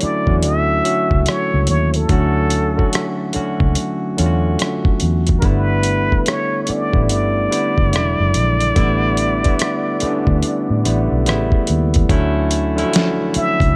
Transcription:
Already playing: tine electric piano A3 C#4 E4 F#4
0.00 tine electric piano D3 F#3 A3 C#4 E4, muted trumpet D5, muted fingered electric bass stroke, closed hi-hat
0.26 fingered electric bass E2, tine electric piano D3 F#3 A3 C#4 F#4, kick
0.43 fingered electric bass D2, muted trumpet E5, closed hi-hat
0.83 tine electric piano D3 F#3 A3 C#4 F#4, closed hi-hat
1.11 fingered electric bass C#2, kick
1.26 muted trumpet C#5, cross-stick, closed hi-hat
1.54 fingered electric bass C#2
1.67 fingered electric bass D#2, muted trumpet C#5, closed hi-hat
1.94 muted trumpet A4, closed hi-hat
2.09 fingered electric bass D2, tine electric piano D3 F#3 A3 C#4 F#4, kick, closed hi-hat
2.50 closed hi-hat
2.77 tine electric piano D3 F#3 A3 C#4 F#4, kick
2.93 cross-stick, closed hi-hat
3.33 tine electric piano D3 F#3 A3 C#4 F#4, muted fingered electric bass stroke, closed hi-hat
3.60 fingered electric bass C#2, kick
3.75 closed hi-hat
4.17 fingered electric bass E2, tine electric piano D3 F#3 A3 C#4 F4, closed hi-hat
4.26 tine electric piano F#4
4.59 cross-stick, closed hi-hat
4.85 muted fingered electric bass stroke, kick
5.00 fingered electric bass E2, closed hi-hat
5.27 kick, closed hi-hat
5.39 fingered electric bass G1, tine electric piano D3 G3 A3 B3, muted trumpet A#4, kick, closed hi-hat
5.44 tine electric piano E4, muted trumpet B4
5.83 closed hi-hat
6.12 kick
6.26 muted trumpet C#5, cross-stick, closed hi-hat
6.63 tine electric piano D3, muted trumpet C#5, closed hi-hat
6.68 tine electric piano G3 A3 B3 C#4, muted trumpet D5, muted fingered electric bass stroke
6.92 fingered electric bass A1, tine electric piano D3 G3 A3 B3 E4, kick
7.09 fingered electric bass G1, muted trumpet D5, closed hi-hat
7.49 tine electric piano D3 G3 A3 B3 E4, closed hi-hat
7.78 fingered electric bass F#1, kick
7.91 fingered electric bass E1, tine electric piano C#3 D3 F#3 G#3 E4, closed hi-hat
7.96 cross-stick
8.20 fingered electric bass F#1
8.34 fingered electric bass A#1, closed hi-hat
8.60 closed hi-hat
8.75 fingered electric bass A1, tine electric piano D3 G3 A3 B3 E4, kick, closed hi-hat
9.17 closed hi-hat
9.43 tine electric piano D3 G3 A3 B3 E4, kick, closed hi-hat
9.59 cross-stick, closed hi-hat
10.00 tine electric piano D3 G3 A3 B3 C#4, muted fingered electric bass stroke, closed hi-hat
10.09 tine electric piano D4
10.27 fingered electric bass D2, kick
10.43 closed hi-hat
10.70 fingered electric bass A2
10.84 fingered electric bass A1, tine electric piano D3 G3 A3 B3 E4, closed hi-hat
11.12 fingered electric bass B1
11.25 fingered electric bass A1, tine electric piano C#3 G3 A3 B3 E4, cross-stick, closed hi-hat
11.52 kick
11.67 fingered electric bass D#2, closed hi-hat
11.94 kick, closed hi-hat
12.09 fingered electric bass D2, tine electric piano D3 F#3 A3 C#4 E4, kick, closed hi-hat
12.51 closed hi-hat
12.76 tine electric piano D3 F3 A3 C#4 E4, closed hi-hat
12.83 tine electric piano F#3
12.93 snare, closed hi-hat
13.34 muted trumpet E5, muted fingered electric bass stroke, closed hi-hat
13.60 fingered electric bass C#2, kick, closed hi-hat

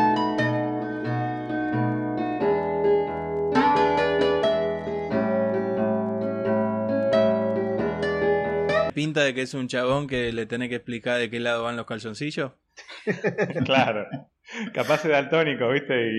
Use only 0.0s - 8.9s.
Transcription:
Already playing: steel-string acoustic guitar B2 A3 D#4 F#4, resonator guitar played with a steel bar A5
0.14 steel-string acoustic guitar F#4, resonator guitar played with a steel bar B5
0.38 steel-string acoustic guitar B2, resonator guitar played with a steel bar D#5
0.82 steel-string acoustic guitar D#4
1.04 steel-string acoustic guitar B2 F#4
1.49 steel-string acoustic guitar D#4
1.72 steel-string acoustic guitar B2 A3
2.17 steel-string acoustic guitar F#4
2.40 steel-string acoustic guitar E2 G#3 D4 G#4
2.84 steel-string acoustic guitar G#4
3.07 steel-string acoustic guitar E2
3.52 steel-string acoustic guitar D4, resonator guitar played with a steel bar D4 B4
3.74 steel-string acoustic guitar E2 G#4, resonator guitar played with a steel bar D4 B4
3.97 resonator guitar played with a steel bar B4 D5
4.19 steel-string acoustic guitar D4, resonator guitar played with a steel bar B4 D5
4.42 steel-string acoustic guitar E2 G#3, resonator guitar played with a steel bar E5
4.87 steel-string acoustic guitar G#4
5.10 steel-string acoustic guitar A2 G3 C#4 G4
5.54 steel-string acoustic guitar G4
5.77 steel-string acoustic guitar A2
6.21 steel-string acoustic guitar C#4
6.45 steel-string acoustic guitar A2 G4
6.89 steel-string acoustic guitar C#4
7.11 steel-string acoustic guitar A2 G3, resonator guitar played with a steel bar E5
7.56 steel-string acoustic guitar G4
7.78 steel-string acoustic guitar E2 G#3 D4 G#4
8.02 resonator guitar played with a steel bar D5
8.22 steel-string acoustic guitar G#4
8.44 steel-string acoustic guitar E2
8.69 resonator guitar played with a steel bar E5

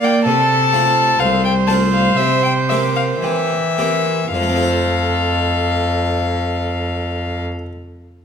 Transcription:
Already playing: harpsichord A#3 D4 F4, cello A#3, violin D5
0.04 violin G5
0.25 harpsichord C3, cello C3, violin A4 A5
0.72 harpsichord A3 C4 F4
1.19 cello C2, harpsichord C2, violin C5 F5
1.45 violin G5
1.67 harpsichord A3 C4 F4, violin A5
1.92 violin F5
2.17 harpsichord C3, cello C3, violin E5
2.44 violin G5
2.69 harpsichord A#3 C4 G4, violin E5
2.96 violin F5
3.21 harpsichord E3, cello E3, violin G4 E5
3.78 harpsichord A#3 C4 G4
4.32 cello F2, harpsichord F3, violin A4 F5
4.41 harpsichord A3
4.49 harpsichord C4
4.56 harpsichord F4
4.62 harpsichord C5

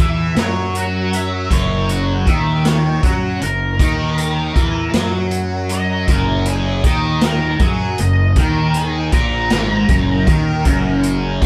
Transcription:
0.00 fingered electric bass E2, distorted electric guitar E3, lead electric guitar E5
0.36 fingered electric bass F#2, distorted electric guitar F#3, lead electric guitar C#5, snare, closed hi-hat
0.75 lead electric guitar F#4, closed hi-hat
1.13 lead electric guitar E5, closed hi-hat
1.51 fingered electric bass F#1, distorted electric guitar F#2, lead electric guitar C#5, kick, closed hi-hat
1.89 lead electric guitar F#4, closed hi-hat
2.26 fingered electric bass D#2, distorted electric guitar D#3, lead electric guitar E5, kick, closed hi-hat
2.65 lead electric guitar C#5, snare, closed hi-hat
3.03 fingered electric bass F#2, distorted electric guitar F#3, lead electric guitar F#4, kick, closed hi-hat
3.41 fingered electric bass F#1, distorted electric guitar F#2, lead electric guitar A#4, closed hi-hat
3.79 fingered electric bass D#2, distorted electric guitar D#3, kick, closed hi-hat
4.18 closed hi-hat
4.56 fingered electric bass E2, distorted electric guitar E3, kick, closed hi-hat
4.93 fingered electric bass F#2, distorted electric guitar F#3, snare, closed hi-hat
5.31 closed hi-hat
5.69 lead electric guitar D#5, closed hi-hat
6.08 fingered electric bass F#1, distorted electric guitar F#2, lead electric guitar A#4, kick, closed hi-hat
6.45 lead electric guitar G#4, closed hi-hat
6.84 fingered electric bass D#2, distorted electric guitar D#3, lead electric guitar D#5, kick, closed hi-hat
7.21 lead electric guitar A#4, snare, closed hi-hat
7.59 fingered electric bass F#2, distorted electric guitar F#3, lead electric guitar G#4, kick, closed hi-hat
7.98 fingered electric bass F#1, distorted electric guitar F#2, lead electric guitar D#5, closed hi-hat
8.36 fingered electric bass D#2, distorted electric guitar D#3, lead electric guitar A#4, kick, closed hi-hat
8.74 lead electric guitar G#4, closed hi-hat
9.12 fingered electric bass A#1, distorted electric guitar A#2, lead electric guitar A#4, kick, closed hi-hat
9.50 fingered electric bass G#1, distorted electric guitar G#2, snare, closed hi-hat
9.89 fingered electric bass F#1, distorted electric guitar F#2, kick, closed hi-hat
10.27 fingered electric bass D#2, distorted electric guitar D#3, kick, closed hi-hat
10.65 fingered electric bass F#1, distorted electric guitar F#2, kick, closed hi-hat
11.03 closed hi-hat
11.41 fingered electric bass D#2, distorted electric guitar D#3, kick, closed hi-hat

